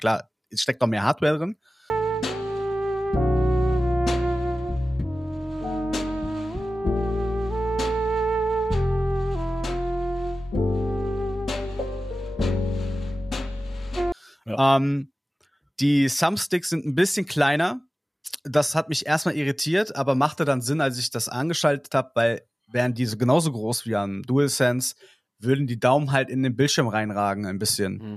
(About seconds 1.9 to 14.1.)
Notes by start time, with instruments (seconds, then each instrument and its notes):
Already playing: upright bass A1, grand piano D3 G3 C4 F4, flugelhorn A4
2.23 flugelhorn G4, brush sweep, snare, hi-hat pedal
3.13 upright bass B1, grand piano D#3 G#3 C#4 F5, brush sweep
3.18 flugelhorn F#4
3.79 flugelhorn F4
4.06 brush sweep, snare, hi-hat pedal
4.69 upright bass C2
4.99 upright bass F#1, brush sweep
5.04 flugelhorn D#4
5.61 grand piano A3 D#4 F#5
5.93 brush sweep, snare, hi-hat pedal
6.23 upright bass G#1
6.55 upright bass A1, flugelhorn G4
6.84 upright bass A#1, grand piano F3 A3 D4, brush sweep
6.89 grand piano G4
7.51 flugelhorn A4
7.78 brush sweep, snare, hi-hat pedal
8.70 upright bass F1, flugelhorn G4, brush sweep, snare
9.35 flugelhorn E4
9.63 flugelhorn F4, brush sweep, snare, hi-hat pedal
10.52 upright bass G1, grand piano G3 C4, brush sweep
10.56 grand piano F4 A4, flugelhorn G4
11.48 grand piano D5, brush sweep, snare, hi-hat pedal
11.79 grand piano C5
12.10 grand piano A#4
12.38 upright bass F#1, grand piano F#3 G#3 C#4 A#4, brush sweep, snare
13.31 brush sweep, snare, hi-hat pedal
13.93 flugelhorn F4, snare